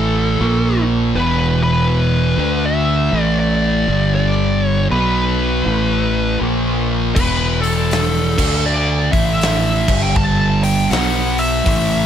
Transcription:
Already playing: A1 A2 E3 A3 A4
0.40 A#1 A#2 F3 A#3
1.15 E1 E2 B2 E3 B4
1.63 B4
2.38 D2 D3 A3 D4
2.65 E5
3.12 A1 A2 E3 A3
3.22 D5
3.40 D5
3.88 G1 G2 D3 G3
4.15 D5
4.64 C#5
4.91 B1 B2 F#3 B3 B4
5.65 A1 A2 E3 A3
6.40 A#1 A#2 F3 A#3
7.15 E1 E2 B2 E3 B4, kick, crash
7.62 A4, open hi-hat
7.91 snare, open hi-hat
8.37 D2 D3 A3 D4, kick, snare, crash
8.66 D5
9.12 A1 A2 E3 A3 E5, kick, open hi-hat
9.26 E5
9.41 snare, open hi-hat
9.88 G1 G2 D3 G3, kick, crash
10.02 G5
10.16 A5, kick
10.63 G5, open hi-hat
10.91 B1 B2 F#3 B3 F#5, snare, open hi-hat
11.38 E5, open hi-hat
11.65 A1 A2 E3 A3, kick, open hi-hat

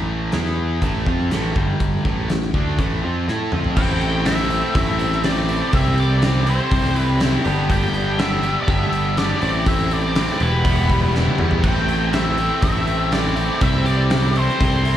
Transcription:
Already playing: A1 A2 E3 A3
0.32 E2 E3 B3 E4, snare, closed hi-hat
0.45 snare
0.81 A1 A2 E3 A3, kick, closed hi-hat
1.06 F2 F3 C4 F4, kick
1.31 A1 A2 E3 A3, snare, closed hi-hat
1.55 G1 G2 D3 G3, kick
1.80 kick, closed hi-hat
2.05 A1 A2 E3 A3, kick
2.30 A1 A2 E3, snare, closed hi-hat
2.42 snare
2.54 D2 D3 A3 D4, kick
2.79 A1 A2 E3 A3, kick, closed hi-hat
3.02 F2 F3 C4 F4
3.27 A2 A3 E4 A4, snare
3.52 F2 F3 C4 F4, mid tom
3.64 floor tom
3.76 A1 A2 E3 A3 C4 E4 C5 G5, kick, crash
4.01 A3 C4 E4, open hi-hat
4.26 E3 A3 C4 E4 E5, snare, open hi-hat
4.50 A2 E3 A3 C4 E4, open hi-hat
4.75 A1 A2 E3 A3 C4 E4 E5, kick, open hi-hat
4.99 A3 C4 E4, open hi-hat
5.12 snare
5.23 A2 E3 A3 C4 E4 D5, snare, open hi-hat
5.48 A3 C4 E4, open hi-hat
5.73 C2 C3 E3 G3 A3 C4 E4 C5 E5, kick, open hi-hat
5.96 G3 C4 E4 D5, open hi-hat
6.22 C3 E3 G3 C4 E4, snare, open hi-hat
6.46 C3 G3 C4 E4, open hi-hat
6.50 C5
6.71 C2 C3 E3 G3 C4 E4, kick, open hi-hat
6.85 snare
6.95 G3 C4 E4 B4, open hi-hat
7.20 C3 E3 G3 C4 E4, snare, open hi-hat
7.45 G1 G2 D3 G3 B3 D4 G4 B4, open hi-hat
7.69 G1 G2 D3 G3 B3 D4 G4 G5, kick, open hi-hat
7.93 G3 B3 D4, open hi-hat
8.19 D3 G3 B3 D4 G4 E5, snare, open hi-hat
8.43 G2 D3 G3 B3 D4 G4, open hi-hat
8.61 D5
8.67 G1 G2 D3 G3 B3 D4 G4 E5, kick, open hi-hat
8.92 G3 B3 D4, open hi-hat
9.17 G2 D3 G3 B3 D4 G4 D5, snare, open hi-hat
9.42 A1 A2 E3 A3 C4 E4 C5, open hi-hat
9.66 A2 E3 A3 C4 E4 E5, kick, open hi-hat
9.91 A3 C4 E4 D5, open hi-hat
10.16 E3 A3 C4 E4, snare, open hi-hat
10.40 E1 E2 B2 E3 G3 B3 E4 B4, open hi-hat
10.65 E2 B2 E3 G3 B3 E4, kick, open hi-hat
10.89 G3 B3 E4, kick, open hi-hat
11.15 E3 G3 B3 E4, snare
11.26 high tom
11.38 E2 E3 G3 B3 E4, mid tom
11.51 floor tom
11.64 A1 A2 E3 A3 C4 E4 C5 G5, kick, crash
11.89 A3 C4 E4, open hi-hat
12.13 E3 A3 C4 E4 E5, snare, open hi-hat
12.38 A2 E3 A3 C4 E4, open hi-hat
12.62 A1 A2 E3 A3 C4 E4 E5, kick, open hi-hat
12.87 A3 C4 E4, open hi-hat
13.11 A2 E3 A3 C4 E4 D5, snare, open hi-hat
13.35 A3 C4 E4, open hi-hat
13.60 C2 C3 E3 G3 A3 C4 E4 C5 E5, kick, open hi-hat
13.86 G3 C4 E4 D5, open hi-hat
14.10 C3 E3 G3 C4 E4, snare, open hi-hat
14.35 C3 G3 C4 E4 C5, open hi-hat
14.49 snare
14.59 C2 C3 E3 G3 C4 E4, kick, open hi-hat
14.85 G3 C4 E4, open hi-hat

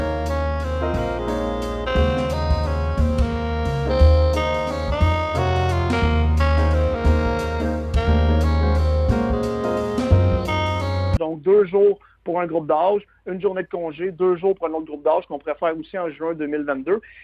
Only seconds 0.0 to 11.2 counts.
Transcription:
Already playing: D#2 A#3 D#4 G#4 C#5
0.26 C#4, closed hi-hat
0.60 C4, open hi-hat
0.81 C4 F4 A#4 D#5
0.94 A#1, open hi-hat
0.98 A#3
1.18 G#3
1.27 A#3 D#4 G#4 C#5, open hi-hat
1.62 closed hi-hat
1.86 C4
1.95 D#2 C#3 G#3 F#4 C5, open hi-hat
2.17 snare
2.30 D#4, closed hi-hat
2.50 kick, open hi-hat
2.63 C#4, open hi-hat
2.97 D#2 C4, open hi-hat
3.18 A#3, kick, ride
3.65 C#2, open hi-hat
3.85 A#3 D#4 G#4 C5
3.89 C4
3.99 D#2, open hi-hat
4.33 A#3 D#4 G#4 C5, closed hi-hat
4.54 open hi-hat
4.67 C#4, snare, open hi-hat
4.88 D#4, kick
5.01 F2, open hi-hat
5.34 C3 F#4 A#4 C#5 F5, closed hi-hat
5.56 open hi-hat
5.69 F4, closed hi-hat
5.90 A#3, snare, ride
6.02 D#2
6.37 C#4, closed hi-hat
6.57 A#3 D#4 G#4 C5, snare, open hi-hat
6.71 C4, open hi-hat
6.92 A#3, muted upright bass stroke
7.04 D#2 A#3 D#4 G#4 C5, snare, open hi-hat
7.26 kick
7.39 closed hi-hat
7.60 A#3 D#4 G#4 C5, open hi-hat
7.94 A#3, kick, ride
8.07 D#2 A3 D4 G4 C5
8.27 A#3 D#4 G#4 C#5
8.41 C#4, closed hi-hat
8.61 G#3 C#4 F#4 C5
8.75 C4, open hi-hat
9.08 A#2 G#3 A#3 C#4 F#4 C5, snare, open hi-hat
9.30 G#3, kick
9.43 closed hi-hat
9.63 C4 F4 A#4 D#5, open hi-hat
9.77 open hi-hat
9.98 C4, snare, ride
10.10 F#2 C4 F4 A#4 D#5
10.32 kick
10.45 D#4, closed hi-hat
10.66 open hi-hat
10.80 C#4, open hi-hat
11.13 A#2, snare, open hi-hat

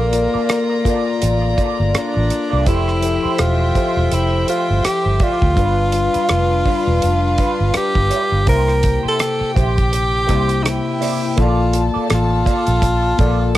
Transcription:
Already playing: A#1 A#3 F4 A4 D5 A#5
0.11 A#3 F4 A#4 D5, muted clean electric guitar stroke, closed hi-hat
0.34 D4 F4 A4 D5, muted fingered electric bass stroke
0.49 muted clean electric guitar stroke, cross-stick, closed hi-hat
0.70 muted clean electric guitar stroke
0.84 A#3 D4 F4 A4 A#4 D5, kick, closed hi-hat
1.05 muted clean electric guitar stroke
1.21 A1, muted clean electric guitar stroke, closed hi-hat
1.42 muted clean electric guitar stroke
1.57 D4 F4 A4 D5, kick, closed hi-hat
1.78 G1, muted clean electric guitar stroke
1.93 D4, muted clean electric guitar stroke, cross-stick, closed hi-hat
2.14 A1, muted clean electric guitar stroke
2.30 cross-stick, closed hi-hat
2.50 C2 D4 F4 A4 D5
2.66 F1 F3 A3 E4 G4 A4 C5 E5 G5, kick, closed hi-hat
2.88 cross-stick
3.02 F3 E4 G4 A4, muted clean electric guitar stroke, closed hi-hat
3.23 A3 E4 G4 C5, muted fingered electric bass stroke
3.38 E1 F4, muted clean electric guitar stroke, cross-stick, closed hi-hat
3.59 muted clean electric guitar stroke
3.74 F3 A3 E4 G4 A4 C5 E5, kick, closed hi-hat
3.96 E1, muted clean electric guitar stroke
4.11 F1 E4, muted clean electric guitar stroke, closed hi-hat
4.32 muted clean electric guitar stroke
4.47 A3 E4 F4 G4 C5, closed hi-hat
4.68 G1, muted clean electric guitar stroke
4.83 G4, muted clean electric guitar stroke, cross-stick, closed hi-hat
5.04 G1, muted clean electric guitar stroke
5.20 A3 E4 F4 G4 D5, kick, closed hi-hat
5.41 D2, muted clean electric guitar stroke, kick
5.55 G1 G3 D4 F4 B4 F5, kick, closed hi-hat
5.92 G3 D4 F4 B4, muted clean electric guitar stroke, closed hi-hat
6.13 G3 D4 F4 B4, muted fingered electric bass stroke, closed hi-hat
6.29 F1, muted clean electric guitar stroke, cross-stick, closed hi-hat
6.51 muted clean electric guitar stroke
6.65 G3 D4 F4 B4, kick, open hi-hat
6.87 E1
7.01 F1, muted clean electric guitar stroke, closed hi-hat
7.23 muted clean electric guitar stroke
7.38 G3 D4 F4 B4, kick, closed hi-hat
7.59 G1, muted clean electric guitar stroke
7.74 G4, muted clean electric guitar stroke, cross-stick, closed hi-hat
7.95 G1, muted clean electric guitar stroke, kick
8.10 G3 D4 F4 D5, cross-stick, closed hi-hat
8.32 G1, muted clean electric guitar stroke
8.46 C2 C3 A#3 E4 G4 A#4 C5 G5, kick, closed hi-hat
8.68 cross-stick
8.83 muted clean electric guitar stroke, kick, closed hi-hat
9.03 A#3 E4 G4 C5, muted fingered electric bass stroke
9.08 A4
9.19 muted clean electric guitar stroke, cross-stick, closed hi-hat
9.40 muted clean electric guitar stroke, muted fingered electric bass stroke
9.54 A#1 A#3 E4 F#4 G4 C5, kick, closed hi-hat
9.59 G4
9.76 muted clean electric guitar stroke, kick, closed hi-hat
9.91 muted clean electric guitar stroke, closed hi-hat
10.12 muted clean electric guitar stroke
10.27 C2 C3 A#3 E4 G4 C5, kick, closed hi-hat
10.31 C5
10.49 muted clean electric guitar stroke, closed hi-hat
10.63 D#4, muted clean electric guitar stroke, cross-stick, closed hi-hat
10.69 E4
10.85 muted clean electric guitar stroke
11.00 C3 A#3 E4 G4 D5, cross-stick, open hi-hat
11.04 C5
11.21 muted clean electric guitar stroke
11.36 A#1 A#3 F4 A4 D5 A5, kick, closed hi-hat
11.42 F4
11.73 muted clean electric guitar stroke, closed hi-hat
11.94 A#3 F4 A4 D5, muted fingered electric bass stroke
12.09 A1, muted clean electric guitar stroke, cross-stick, closed hi-hat
12.14 F4
12.31 muted clean electric guitar stroke
12.45 A#3 F4 A4 D5, kick, closed hi-hat
12.66 A#1, muted clean electric guitar stroke, closed hi-hat
12.82 muted clean electric guitar stroke, kick, closed hi-hat
13.03 muted clean electric guitar stroke
13.18 A#1 A#3 F4 A4 D5, kick, closed hi-hat
13.40 muted clean electric guitar stroke

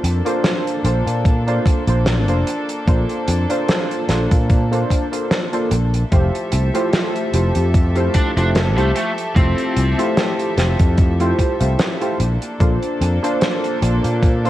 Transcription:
Already playing: A#3 D4 F4 A4 C5
0.04 F2, closed hi-hat
0.25 A#3 D4 F4 A4 C5, closed hi-hat
0.44 snare, closed hi-hat
0.67 closed hi-hat
0.84 A#1 A#3 D4 F4 A4 C5, closed hi-hat
1.06 A#2, closed hi-hat
1.25 kick, closed hi-hat
1.47 A#3 D4 F4 A4 C5, closed hi-hat
1.66 kick, closed hi-hat
1.87 A#1 A#3 D4 F4 A4 C5, closed hi-hat
2.06 snare, closed hi-hat
2.28 F1 A#3 D4 F4 A4 C5, closed hi-hat
2.47 closed hi-hat
2.69 closed hi-hat
2.87 A#1 A#3 D4 F4 A4 C5, kick, closed hi-hat
3.09 closed hi-hat
3.28 F2, closed hi-hat
3.49 A#3 D4 F4 A4 C5, closed hi-hat
3.68 snare, closed hi-hat
3.91 closed hi-hat
4.08 A#1 A#3 D4 F4 A4 C5, snare, closed hi-hat
4.31 A#2, kick, closed hi-hat
4.50 kick, closed hi-hat
4.71 A#3 D4 F4 A4 C5, closed hi-hat
4.90 kick, closed hi-hat
5.11 A#3 D4 F4 A4 C5, closed hi-hat
5.31 snare, closed hi-hat
5.52 A#3 D4 F4 A4 C5, closed hi-hat
5.71 A#1, closed hi-hat
5.94 closed hi-hat
6.11 F1 F3 A3 E4 F4 G4 A4 C5 E5, kick, closed hi-hat
6.35 closed hi-hat
6.52 C2, closed hi-hat
6.74 A3 E4 F4 G4 C5, closed hi-hat
6.93 snare, closed hi-hat
7.16 closed hi-hat
7.33 F1 A3 E4 F4 G4 C5, closed hi-hat
7.55 F2, closed hi-hat
7.74 kick, closed hi-hat
7.95 A3 E4 F4 G4 C5, closed hi-hat
8.14 D4, kick, closed hi-hat
8.36 F1 A3 D4 E4 F4 G4 C5, closed hi-hat
8.55 snare, closed hi-hat
8.76 C2 A3 E4 F4 G4 C5, closed hi-hat
8.96 A3, closed hi-hat
9.18 closed hi-hat
9.36 F1 A3 C4 E4 F4 G4 C5, kick, closed hi-hat
9.58 closed hi-hat
9.77 C2, closed hi-hat
9.98 A3 E4 F4 G4 C5, closed hi-hat
10.17 snare, closed hi-hat
10.39 closed hi-hat
10.57 F1 A3 E4 F4 G4 C5, snare, closed hi-hat
10.79 F2, kick, closed hi-hat
10.98 kick, closed hi-hat
11.20 A3 E4 F4 G4 C5, closed hi-hat
11.39 kick, closed hi-hat
11.60 C2 A3 E4 F4 G4 C5, closed hi-hat
11.79 snare, closed hi-hat
12.00 A3 E4 F4 G4 C5, closed hi-hat
12.20 A#1 A#3 D4 A4, closed hi-hat
12.42 closed hi-hat
12.60 A#1 A#3 D4 F4 A4 C5, kick, closed hi-hat
12.83 closed hi-hat
13.01 F2, closed hi-hat
13.23 A#3 D4 F4 A4 C5, closed hi-hat
13.41 snare, closed hi-hat
13.64 closed hi-hat
13.81 A#1 A#3 D4 F4 A4 C5, closed hi-hat
14.04 A#2, closed hi-hat
14.23 kick, closed hi-hat
14.44 A#3 D4 F4 A4 C5, closed hi-hat

